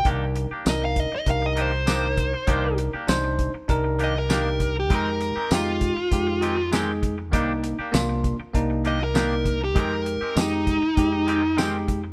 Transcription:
<<
  \new Staff \with { instrumentName = "Lead electric guitar" } { \time 4/4 \key c \minor \tempo 4 = 99 r4 ees''16 f''16 ees''16 ees''16 f''16 ees''16 c''4.~ | c''8 r2 ees''16 bes'4 g'16 | bes'4 f'2 r4 | r2 r8 ees''16 bes'4 g'16 |
bes'4 ees'2 r4 | }
  \new Staff \with { instrumentName = "Tine electric piano" } { \time 4/4 \key c \minor <d' ees' bes'>8 r8 <d' ees' bes'>8 r8 <d' ees' bes'>8 r8 <d' ees' bes'>8 r8 | <d' ees' bes'>8 r8 <d' ees' c''>8 r8 <d' ees' bes'>8 r8 <d' ees' g'>8 r8 | <aes ees' g'>8 r8 <aes ees' g'>8 r8 <aes ees' g'>8 r8 <aes ees' aes'>8 r8 | <bes d' ees'>8 r8 <bes d' f'>8 r8 <bes d' ees'>8 r8 <bes d' ees'>8 r8 |
<aes ees' g'>8 r8 <aes ees' g'>8 r8 <aes ees' g'>8 r8 <aes ees' g'>8 r8 | }
  \new Staff \with { instrumentName = "Clean electric guitar" } { \time 4/4 \key c \minor <ees bes d' g'>16 r8 <bes d' g'>16 r4. <ees bes d' g'>16 r16 <ees bes d' g'>16 r8. | <ees bes d' g'>16 r8 <bes d' g'>16 r4. <ees bes d' g'>16 r16 <ees bes d' g'>16 r8. | <ees aes c' g'>16 r8 <aes c' g'>16 r4. <ees aes c' g'>16 r16 <ees aes c' g'>16 r8. | <ees bes d' g'>16 r8 <bes d' g'>16 r4. <ees bes d' g'>16 r16 <ees bes d' g'>16 r8. |
<ees aes c' g'>16 r8 <aes c' g'>16 r4. <ees aes c' g'>16 r16 <ees aes c' g'>16 r8. | }
  \new Staff \with { instrumentName = "Fingered electric bass" } { \clef bass \time 4/4 \key c \minor c,8. r16 c,8. r16 c,2 | c,8. r16 c,8. r16 c,2 | f,8. r16 f,8. r16 f,2 | c,8. r16 c,8. r16 c,2 |
f,8. r16 f,8. r16 f,2 | }
  \new DrumStaff \with { instrumentName = "Drums" } \drummode { \time 4/4 <hh bd>8 hh8 <hh sn tamb>8 <hh bd>8 <hh bd>8 hh8 <hh sn tamb>8 <hh bd>8 | <hh bd>8 hh8 <hh sn tamb>8 <hh bd>8 <hh bd>8 hh8 <hh sn tamb>8 <hh bd>8 | <hh bd>8 hh8 <hh sn tamb>8 <hh bd>8 <hh bd>8 hh8 <hh sn tamb>8 <hh bd>8 | <hh bd>8 hh8 <hh sn tamb>8 <hh bd>8 <hh bd>8 hh8 <hh sn tamb>8 <hh bd>8 |
<hh bd>8 hh8 <hh sn tamb>8 <hh bd>8 <hh bd>8 hh8 <hh sn tamb>8 <hh bd>8 | }
>>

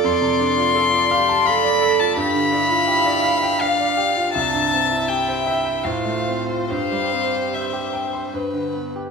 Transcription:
<<
  \new Staff \with { instrumentName = "Violin" } { \time 3/4 \key c \major \tempo 4 = 80 c'''2 b''8. a''16 | b''2 f''4 | a''4 g''4 f''8. c''16 | f''4 e''4 r4 | }
  \new Staff \with { instrumentName = "Violin" } { \time 3/4 \key c \major d''2. | f''2. | e''2 c''4~ | c''2 b'8. r16 | }
  \new Staff \with { instrumentName = "Cello" } { \time 3/4 \key c \major a'4 f'8 g'8 a'4 | g'8 e'4. d'4~ | d'4 e'4 f'4 | g'2~ g'8 r8 | }
  \new Staff \with { instrumentName = "Grand piano" } { \time 3/4 \key c \major f,16 c16 d'16 f'16 a'16 d''16 f''16 a''16 f''16 d''16 a'16 f'16 | g,16 d16 d'16 f'16 g'16 d''16 f''16 g''16 f''16 d''16 g'16 f'16 | c,16 g,16 c'16 e'16 g'16 c''16 e''16 g''16 a,16 a16 c'16 f'16 | g,16 g16 c'16 g'16 c''16 g'16 g''16 c'''16 g,16 d16 b16 g'16 | }
>>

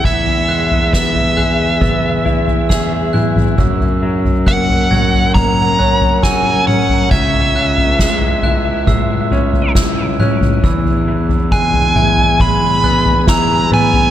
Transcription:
<<
  \new Staff \with { instrumentName = "Glockenspiel" } { \time 4/4 \key e \lydian \tempo 4 = 68 gis'''8 fis'''4 fis'''8 e'''4 e'''8 fis'''8 | e'''4 fis'''8 gis'''4 fis'''8 e'''4 | gis'''8 fis'''4 fis'''8 e'''4 e'''8 fis'''8 | e'''4 fis'''8 gis'''4 fis'''8 e'''4 | }
  \new Staff \with { instrumentName = "Lead electric guitar" } { \time 4/4 \key e \lydian e''4 e''2~ e''8 r8 | r4 fis''4 ais''4 gis''8 fis''8 | e''2. r4 | r4 gis''4 b''4 ais''8 gis''8 | }
  \new Staff \with { instrumentName = "Clean electric guitar" } { \time 4/4 \key e \lydian <e b e' gis'>8 gis8 b8 gis'8 b8 e'8 gis'8 e'8 | fis,8 fis8 ais8 fis'8 ais8 cis'8 fis'8 cis'8 | cis8 cis8 gis8 e'8 gis8 cis'8 e'8 cis'8 | e8 e8 gis8 e'8 gis8 b8 e'8 b8 | }
  \new Staff \with { instrumentName = "Fingered electric bass" } { \clef bass \time 4/4 \key e \lydian e,1 | fis,1 | cis,1 | e,1 | }
  \new DrumStaff \with { instrumentName = "Drums" } \drummode { \time 4/4 <bd tomfh>16 tomfh8 tomfh16 <bd sn>16 tomfh16 tomfh8 <bd tomfh toml>8 tomfh16 tomfh16 <bd sn>8 toml16 <tomfh toml>16 | <bd tomfh>16 tomfh8 tomfh16 bd16 tomfh16 <tomfh toml>16 tomfh16 <bd tomfh toml>8 tomfh16 tomfh16 <bd sn>8 toml16 tomfh16 | <bd tomfh>16 tomfh8 tomfh16 <bd sn>16 tomfh16 tomfh8 <bd tomfh toml>8 tomfh16 tomfh16 <bd sn>8 toml16 <tomfh toml>16 | <bd tomfh>16 tomfh8 tomfh16 bd16 tomfh16 <tomfh toml>16 tomfh16 <bd tomfh toml>8 tomfh16 tomfh16 <bd sn>8 toml16 tomfh16 | }
>>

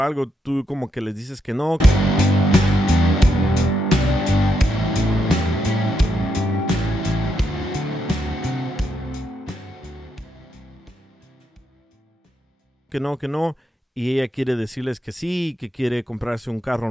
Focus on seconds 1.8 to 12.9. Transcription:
<<
  \new Staff \with { instrumentName = "Overdriven electric guitar" } { \time 4/4 \key g \major \tempo 4 = 86 <g, d g b d' g'>4 <g b d' g'>8 <g b d' g'>4. <g b d' g'>8 <g b d' g'>8 | <a, e g cis' g'>4 <e g cis' g'>8 <g cis' g'>4. <e g cis' g'>8 <g cis' g'>8 | <d a c' fis'>4 <d a c' fis'>8 <a c' fis'>4. <d a c' fis'>8 <a c' fis'>8 | <c e g c' e'>4 <e g c' e'>8 <g c' e'>4. <e g c' e'>8 <g c' e'>8 | }
  \new Staff \with { instrumentName = "Twelve-string acoustic guitar" } { \time 4/4 \key g \major r8 b4 d'8 b4 d'4 | e8 a8 g'8 cis'8 a8 g'8 cis'8 e8 | fis8 a8 fis'8 c'8 a8 fis'8 c'8 fis8 | e4 g'8 e'4 g'8 e'8 e8 | }
  \new Staff \with { instrumentName = "Overdriven electric guitar" } { \time 4/4 \key g \major <g, d g b d'>4 <d g b d'>8 <g b d'>4. <d g b d'>8 <g b d'>8 | <a, e g cis' e'>4 <e g cis' e'>8 <g cis' e'>4. <e g cis' e'>8 <g cis' e'>8 | <d a c' fis'>4 <d a c' fis'>8 <a c' fis'>4. <d a c' fis'>8 <a c' fis'>8 | <c e g c' e'>4 <e g c' e'>8 <g c' e'>4. <e g c' e'>8 <g c' e'>8 | }
  \new Staff \with { instrumentName = "Picked electric bass" } { \clef bass \time 4/4 \key g \major g,,8 g,8 g,,8 e,8 e,,4 c,8 g,,8 | a,,8 a,,8 e,8 a,8 a,,8 g,8 a,,8 a,,8 | d,8 d8 d,8 c8 c,4 g,8 d,8 | c,8 c,8 g,8 c8 c,8 a,8 c,8 c,8 | }
  \new DrumStaff \with { instrumentName = "Drums" } \drummode { \time 4/4 <hh bd>8 hh8 <hh sn>8 hh8 <hh bd>8 hh8 <hh sn>8 hh8 | <hh bd>8 hh8 <hh sn>8 hh8 <hh bd>8 hh8 <hh sn>8 hh8 | <hh bd>8 hh8 <hh sn>8 hh8 <hh bd>8 hh8 <hh sn>8 hh8 | <hh bd>8 hh8 <hh bd sn>8 hh16 sn16 <hh bd>8 hh8 <hh sn>8 hh8 | }
>>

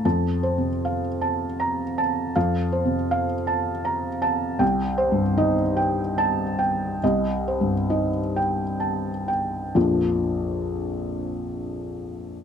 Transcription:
<<
  \new Staff \with { instrumentName = "Felt piano" } { \time 3/4 \key bes \major \tempo 4 = 76 a''8 c''8 f''8 a''4 a''8 | f''8 c''8 f''8 a''8 bes''8 a''8 | g''8 c''8 ees''8 g''4 g''8 | ees''8 c''8 ees''8 g''8 a''8 g''8 |
r2. | }
  \new Staff \with { instrumentName = "Felt piano" } { \clef bass \time 3/4 \key bes \major \tuplet 3/2 { f,4 c8 } r4 bes''8 r8 | \tuplet 3/2 { f,4 c8 } r2 | \tuplet 3/2 { c,4 g,8 } ees'8 r8 a''8 r8 | \tuplet 3/2 { c,4 g,8 } ees'8 r4. |
<bes,, f, f bes d' f'>2. | }
>>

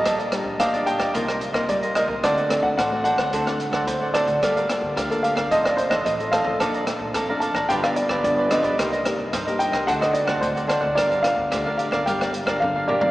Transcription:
<<
  \new Staff \with { instrumentName = "Grand piano" } { \time 4/4 \key g \minor \tempo 4 = 110 ees''4 f''8 g''4. d''8 ees''8 | d''8. fis''16 fis''8 fis''4. c''8 d''8~ | d''4. f''8 ees''16 d''16 c''8 ees''8 f''8~ | f''4. a''8 g''16 f''16 d''8 d''8 ees''8~ |
ees''4. g''8 fis''16 ees''16 d''8 c''8 d''16 d''16 | d''8 f''4 f''8 g''4 f''8 d''16 d''16 | }
  \new Staff \with { instrumentName = "Cavaquinho" } { \time 4/4 \key g \minor <d' g' d'' ees''>16 <g' d'' ees''>16 r8 <d' g' d'' ees''>16 <g' d'' ees''>16 <d' g' d'' ees''>16 <g' d'' ees''>16 <ees' bes' c'' ees''>16 <bes' c'' ees''>16 r16 <bes' c'' ees''>8 <bes' c'' ees''>16 <ees' bes' c'' ees''>16 <bes' c'' ees''>16 | <d' c'' d'' fis''>16 <c'' d'' fis''>16 r8 <d' c'' d'' fis''>16 <c'' d'' fis''>16 <d' c'' d'' fis''>16 <c'' d'' fis''>16 <d' c'' d'' fis''>16 <c'' d'' fis''>16 r16 <c'' d'' fis''>8 <c'' d'' fis''>16 <d' c'' d'' fis''>16 <c'' d'' fis''>16 | <g' bes' d'' f''>16 <bes' d'' f''>16 r8 <g' bes' d'' f''>16 <bes' d'' f''>16 <g' bes' d'' f''>16 <bes' d'' f''>16 <f' a' c'' ees''>16 <a' c'' ees''>16 r16 <a' c'' ees''>8 <a' c'' ees''>16 <f' a' c'' ees''>16 <a' c'' ees''>16 | <a' d'' f'' bes''>16 <d'' f'' bes''>16 r8 <a' d'' f'' bes''>16 <d'' f'' bes''>16 <a' d'' f'' bes''>16 <d'' f'' bes''>16 <f' g' b' d''>16 <g' b' d''>16 r16 <g' b' d''>8 <g' b' d''>16 <f' g' b' d''>16 <g' b' d''>16 |
<ees' bes' c'' ees''>16 <bes' c'' ees''>16 r8 <ees' bes' c'' ees''>16 <bes' c'' ees''>16 <ees' bes' c'' ees''>16 <bes' c'' ees''>16 <d' c'' d'' fis''>16 <c'' d'' fis''>16 r16 <c'' d'' fis''>8 <c'' d'' fis''>16 <d' c'' d'' fis''>16 <c'' d'' fis''>16 | <g' bes' d'' f''>16 <bes' d'' f''>16 r8 <g' bes' d'' f''>16 <bes' d'' f''>16 <g' bes' d'' f''>16 <bes' d'' f''>16 <g' bes' d'' f''>16 <bes' d'' f''>16 r16 <bes' d'' f''>8 <bes' d'' f''>16 <g' bes' d'' f''>16 <bes' d'' f''>16 | }
  \new Staff \with { instrumentName = "Nylon-string guitar" } { \time 4/4 \key g \minor << { <g f'>8 <g d' f'>8 r16 <g d' f'>8. <bes ees' f'>8. <bes ees' f'>8. <bes ees' f'>16 r16 | <a c' fis'>16 r16 <a c' fis'>8 r16 <a c' fis'>8. <a c' fis'>8. <a c' fis'>8. <a c' fis'>8 | <bes f' a'>16 r16 <bes f' a'>8. <bes f' a'>8. <f c' ees'>8. <f c' ees'>8. <f c' ees'>8 | <f a d'>8 <f a d'>8 r16 <f a d'>8. <f b d'>8. <f b d'>8. <f b d'>8 |
<bes ees' g'>8 <bes ees' g'>8 r16 <bes ees' g'>8. <a c' fis'>8 r16 <a c' fis'>8. <a c' fis'>16 r16 | <d' f' bes'>16 r16 <d' f' bes'>8. <d' f' bes'>8. <d' f' bes'>8 r16 <d' f' bes'>8. <d' f' bes'>16 r16 | } \\ { bes,4 bes,4 c4 g4 | d4 a,4 d4 a,4 | g4 d4 a,4 a,4 | bes,4 f,4 g,4 d4 |
c4 g,4 d4 a,4 | g4 d4 g4 d4 | } >> }
  \new Staff \with { instrumentName = "Upright bass" } { \clef bass \time 4/4 \key g \minor bes,,8. bes,,16 bes,,8. bes,,16 c,8. c,16 c,8. c,16 | d,8. d,16 a,,8. d,16 d,8. d,16 d,8. d,16 | g,,8. g,,16 d,8. g,,16 a,,8. a,,16 a,,8. a,,16 | bes,,8. bes,,16 f,8. a,,16 g,,8. g,,16 g,,8. b,,16 |
c,8. c,16 g,8. c,16 d,8. d,16 d,8. d,16 | g,,8. g,,16 d,8. g,,16 g,,8. g,,16 g,,8. a,,16 | }
  \new DrumStaff \with { instrumentName = "Drums" } \drummode { \time 4/4 <hh bd ss>16 hh16 <hh ss>16 bd16 <hh bd ss>16 hh16 hh16 <hh bd ss>16 <hh bd>16 <hh ss>16 hh16 <bd ss>16 <hh bd>16 hh16 <hh ss>16 bd16 | <hh bd ss>16 hh16 <hh ss>16 bd16 <hh bd ss>8 hh16 <bd ss>16 <hh bd>16 <hh ss>16 hh16 <bd ss>16 <hh bd>8 <hh ss>16 <hh bd>16 | <hh bd ss>16 hh16 <hh ss>16 bd16 <hh bd ss>16 hh16 hh16 <hh bd ss>16 <hh bd>16 <hh ss>16 hh16 <bd ss>16 <hh bd>16 hh16 <hh ss>16 bd16 | <hh bd ss>16 hh16 <hh ss>16 bd16 <hh bd ss>8 hh16 <bd ss>16 <hh bd>16 <hh ss>16 hh16 <bd ss>16 <hh bd>8 <hh ss>16 <hh bd>16 |
<hh bd ss>16 hh16 <hh ss>16 bd16 <hh bd ss>16 hh16 hh16 <hh bd ss>16 <hh bd>16 <hh ss>16 hh16 <bd ss>16 <hh bd>16 hh16 <hh ss>16 bd16 | <hh bd ss>16 hh16 <hh ss>16 bd16 <hh bd ss>8 hh16 <bd ss>16 <hh bd>16 <hh ss>16 hh16 <bd ss>16 <bd tommh>16 bd16 toml16 tomfh16 | }
>>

